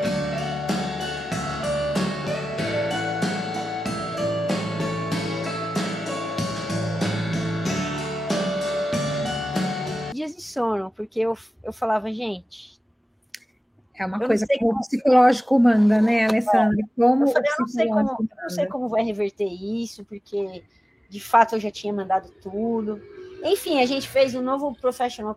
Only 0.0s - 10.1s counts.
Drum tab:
CC |----------------|----------------|----------------|x---------------|
RD |x-x-x-x-x-x-x-x-|x-x-x-x-x-x-x-x-|x-x-x-x-x-x-x-x-|--x-x-x-x-x-x-x-|
SD |----o--o-o--o---|----o-------o-o-|----o----o--o-o-|----o----o--o---|
BD |o-------o-----o-|o-------o-----o-|o-------o-----o-|o-------o-----o-|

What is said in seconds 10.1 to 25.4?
dias de sono, porque eu, eu falava, gente, é uma coisa que o psicológico manda, né, Alessandra? Como eu, falei, eu, não sei como, eu não sei como vai reverter isso, porque de fato eu já tinha mandado tudo. Enfim, a gente fez um novo professional